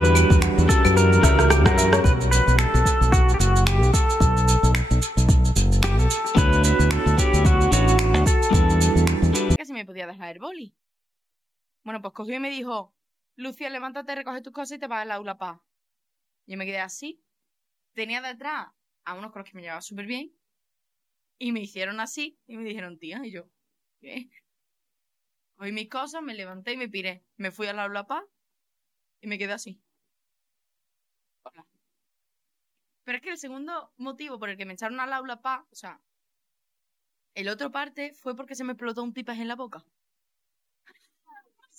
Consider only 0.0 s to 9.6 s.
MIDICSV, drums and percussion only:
0, 0, Header, 1, 2, 480
1, 0, Start_track
1, 0, Key_signature, 2, "minor"
1, 0, Tempo, 540541
1, 1813, Time_signature, 4, 2, 24, 8
1, 8489, End_track
2, 0, Start_track
2, 0, Title_t, "Drums"
2, 40, Note_on_c, 9, 82, 21
2, 129, Note_off_c, 9, 82, 0
2, 134, Note_on_c, 9, 75, 77
2, 143, Note_on_c, 9, 82, 73
2, 223, Note_off_c, 9, 75, 0
2, 232, Note_off_c, 9, 82, 0
2, 268, Note_on_c, 9, 36, 99
2, 279, Note_on_c, 9, 82, 30
2, 357, Note_off_c, 9, 36, 0
2, 368, Note_off_c, 9, 82, 0
2, 374, Note_on_c, 9, 26, 81
2, 382, Note_on_c, 9, 82, 44
2, 463, Note_off_c, 9, 26, 0
2, 471, Note_off_c, 9, 82, 0
2, 519, Note_on_c, 9, 82, 20
2, 608, Note_off_c, 9, 82, 0
2, 613, Note_on_c, 9, 36, 96
2, 622, Note_on_c, 9, 82, 74
2, 702, Note_off_c, 9, 36, 0
2, 711, Note_off_c, 9, 82, 0
2, 752, Note_on_c, 9, 75, 84
2, 761, Note_on_c, 9, 82, 32
2, 841, Note_off_c, 9, 75, 0
2, 849, Note_off_c, 9, 82, 0
2, 863, Note_on_c, 9, 82, 46
2, 952, Note_off_c, 9, 82, 0
2, 1001, Note_on_c, 9, 82, 23
2, 1090, Note_off_c, 9, 82, 0
2, 1093, Note_on_c, 9, 36, 58
2, 1094, Note_on_c, 9, 37, 58
2, 1103, Note_on_c, 9, 82, 75
2, 1182, Note_off_c, 9, 36, 0
2, 1183, Note_off_c, 9, 37, 0
2, 1192, Note_off_c, 9, 82, 0
2, 1232, Note_on_c, 9, 37, 59
2, 1240, Note_on_c, 9, 82, 31
2, 1321, Note_off_c, 9, 37, 0
2, 1329, Note_off_c, 9, 82, 0
2, 1335, Note_on_c, 9, 37, 83
2, 1335, Note_on_c, 9, 75, 88
2, 1344, Note_on_c, 9, 82, 48
2, 1424, Note_off_c, 9, 37, 0
2, 1424, Note_off_c, 9, 75, 0
2, 1433, Note_off_c, 9, 82, 0
2, 1470, Note_on_c, 9, 36, 59
2, 1470, Note_on_c, 9, 37, 74
2, 1479, Note_on_c, 9, 82, 21
2, 1558, Note_off_c, 9, 36, 0
2, 1559, Note_off_c, 9, 37, 0
2, 1568, Note_off_c, 9, 82, 0
2, 1584, Note_on_c, 9, 82, 73
2, 1673, Note_off_c, 9, 82, 0
2, 1711, Note_on_c, 9, 37, 89
2, 1720, Note_on_c, 9, 82, 33
2, 1800, Note_off_c, 9, 37, 0
2, 1808, Note_off_c, 9, 82, 0
2, 1813, Note_on_c, 9, 36, 110
2, 1824, Note_on_c, 9, 82, 40
2, 1902, Note_off_c, 9, 36, 0
2, 1912, Note_off_c, 9, 82, 0
2, 1961, Note_on_c, 9, 82, 21
2, 2050, Note_off_c, 9, 82, 0
2, 2065, Note_on_c, 9, 82, 72
2, 2154, Note_off_c, 9, 82, 0
2, 2201, Note_on_c, 9, 82, 29
2, 2290, Note_off_c, 9, 82, 0
2, 2297, Note_on_c, 9, 26, 97
2, 2305, Note_on_c, 9, 82, 38
2, 2385, Note_off_c, 9, 26, 0
2, 2394, Note_off_c, 9, 82, 0
2, 2442, Note_on_c, 9, 82, 21
2, 2530, Note_off_c, 9, 82, 0
2, 2534, Note_on_c, 9, 36, 51
2, 2545, Note_on_c, 9, 82, 73
2, 2623, Note_off_c, 9, 36, 0
2, 2634, Note_off_c, 9, 82, 0
2, 2682, Note_on_c, 9, 82, 31
2, 2771, Note_off_c, 9, 82, 0
2, 2774, Note_on_c, 9, 36, 115
2, 2785, Note_on_c, 9, 82, 44
2, 2863, Note_off_c, 9, 36, 0
2, 2874, Note_off_c, 9, 82, 0
2, 2921, Note_on_c, 9, 82, 23
2, 3010, Note_off_c, 9, 82, 0
2, 3025, Note_on_c, 9, 82, 70
2, 3114, Note_off_c, 9, 82, 0
2, 3161, Note_on_c, 9, 82, 33
2, 3250, Note_off_c, 9, 82, 0
2, 3257, Note_on_c, 9, 26, 99
2, 3265, Note_on_c, 9, 82, 43
2, 3346, Note_off_c, 9, 26, 0
2, 3354, Note_off_c, 9, 82, 0
2, 3401, Note_on_c, 9, 82, 21
2, 3490, Note_off_c, 9, 82, 0
2, 3494, Note_on_c, 9, 36, 91
2, 3501, Note_on_c, 9, 82, 73
2, 3583, Note_off_c, 9, 36, 0
2, 3590, Note_off_c, 9, 82, 0
2, 3639, Note_on_c, 9, 82, 33
2, 3728, Note_off_c, 9, 82, 0
2, 3733, Note_on_c, 9, 36, 104
2, 3742, Note_on_c, 9, 82, 43
2, 3822, Note_off_c, 9, 36, 0
2, 3831, Note_off_c, 9, 82, 0
2, 3881, Note_on_c, 9, 82, 21
2, 3969, Note_off_c, 9, 82, 0
2, 3983, Note_on_c, 9, 82, 71
2, 4072, Note_off_c, 9, 82, 0
2, 4120, Note_on_c, 9, 82, 29
2, 4208, Note_off_c, 9, 82, 0
2, 4215, Note_on_c, 9, 26, 98
2, 4224, Note_on_c, 9, 82, 41
2, 4304, Note_off_c, 9, 26, 0
2, 4313, Note_off_c, 9, 82, 0
2, 4358, Note_on_c, 9, 82, 22
2, 4447, Note_off_c, 9, 82, 0
2, 4461, Note_on_c, 9, 82, 75
2, 4549, Note_off_c, 9, 82, 0
2, 4598, Note_on_c, 9, 82, 32
2, 4687, Note_off_c, 9, 82, 0
2, 4694, Note_on_c, 9, 36, 123
2, 4701, Note_on_c, 9, 82, 46
2, 4783, Note_off_c, 9, 36, 0
2, 4790, Note_off_c, 9, 82, 0
2, 4838, Note_on_c, 9, 82, 23
2, 4927, Note_off_c, 9, 82, 0
2, 4941, Note_on_c, 9, 82, 72
2, 5029, Note_off_c, 9, 82, 0
2, 5080, Note_on_c, 9, 82, 31
2, 5169, Note_off_c, 9, 82, 0
2, 5175, Note_on_c, 9, 26, 100
2, 5183, Note_on_c, 9, 82, 46
2, 5263, Note_off_c, 9, 26, 0
2, 5272, Note_off_c, 9, 82, 0
2, 5320, Note_on_c, 9, 82, 20
2, 5409, Note_off_c, 9, 82, 0
2, 5423, Note_on_c, 9, 82, 71
2, 5512, Note_off_c, 9, 82, 0
2, 5560, Note_on_c, 9, 82, 35
2, 5649, Note_off_c, 9, 82, 0
2, 5654, Note_on_c, 9, 36, 115
2, 5662, Note_on_c, 9, 82, 42
2, 5743, Note_off_c, 9, 36, 0
2, 5751, Note_off_c, 9, 82, 0
2, 5798, Note_on_c, 9, 82, 21
2, 5886, Note_off_c, 9, 82, 0
2, 5899, Note_on_c, 9, 82, 76
2, 5988, Note_off_c, 9, 82, 0
2, 6037, Note_on_c, 9, 82, 33
2, 6126, Note_off_c, 9, 82, 0
2, 6134, Note_on_c, 9, 26, 97
2, 6142, Note_on_c, 9, 82, 42
2, 6223, Note_off_c, 9, 26, 0
2, 6231, Note_off_c, 9, 82, 0
2, 6278, Note_on_c, 9, 82, 21
2, 6367, Note_off_c, 9, 82, 0
2, 6374, Note_on_c, 9, 36, 60
2, 6382, Note_on_c, 9, 82, 76
2, 6463, Note_off_c, 9, 36, 0
2, 6471, Note_off_c, 9, 82, 0
2, 6517, Note_on_c, 9, 82, 30
2, 6606, Note_off_c, 9, 82, 0
2, 6614, Note_on_c, 9, 36, 124
2, 6621, Note_on_c, 9, 82, 45
2, 6703, Note_off_c, 9, 36, 0
2, 6710, Note_off_c, 9, 82, 0
2, 6758, Note_on_c, 9, 82, 23
2, 6847, Note_off_c, 9, 82, 0
2, 6861, Note_on_c, 9, 82, 72
2, 6950, Note_off_c, 9, 82, 0
2, 6998, Note_on_c, 9, 82, 33
2, 7087, Note_off_c, 9, 82, 0
2, 7094, Note_on_c, 9, 26, 97
2, 7103, Note_on_c, 9, 82, 45
2, 7183, Note_off_c, 9, 26, 0
2, 7192, Note_off_c, 9, 82, 0
2, 7240, Note_on_c, 9, 82, 22
2, 7328, Note_off_c, 9, 82, 0
2, 7334, Note_on_c, 9, 36, 97
2, 7344, Note_on_c, 9, 82, 77
2, 7422, Note_off_c, 9, 36, 0
2, 7433, Note_off_c, 9, 82, 0
2, 7482, Note_on_c, 9, 82, 35
2, 7570, Note_off_c, 9, 82, 0
2, 7573, Note_on_c, 9, 36, 116
2, 7586, Note_on_c, 9, 82, 43
2, 7662, Note_off_c, 9, 36, 0
2, 7675, Note_off_c, 9, 82, 0
2, 7724, Note_on_c, 9, 82, 22
2, 7812, Note_off_c, 9, 82, 0
2, 7827, Note_on_c, 9, 82, 75
2, 7916, Note_off_c, 9, 82, 0
2, 7963, Note_on_c, 9, 82, 31
2, 8052, Note_off_c, 9, 82, 0
2, 8057, Note_on_c, 9, 26, 91
2, 8066, Note_on_c, 9, 82, 42
2, 8146, Note_off_c, 9, 26, 0
2, 8155, Note_off_c, 9, 82, 0
2, 8200, Note_on_c, 9, 82, 22
2, 8289, Note_off_c, 9, 82, 0
2, 8304, Note_on_c, 9, 82, 77
2, 8393, Note_off_c, 9, 82, 0
2, 8442, Note_on_c, 9, 82, 30
2, 8489, Note_off_c, 9, 82, 0
2, 8489, End_track
0, 0, End_of_file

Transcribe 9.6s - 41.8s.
que si me podía dejar el boli. Bueno, pues cogió y me dijo, Lucía, levántate, recoge tus cosas y te vas al aula paz. Yo me quedé así. Tenía detrás a unos con los que me llevaba súper bien. Y me hicieron así y me dijeron, tía, y yo, ¿qué? Cogí mis cosas, me levanté y me piré. Me fui al aula paz y me quedé así. Hola. Pero es que el segundo motivo por el que me echaron al aula paz, o sea, el otro parte fue porque se me explotó un tipas en la boca. O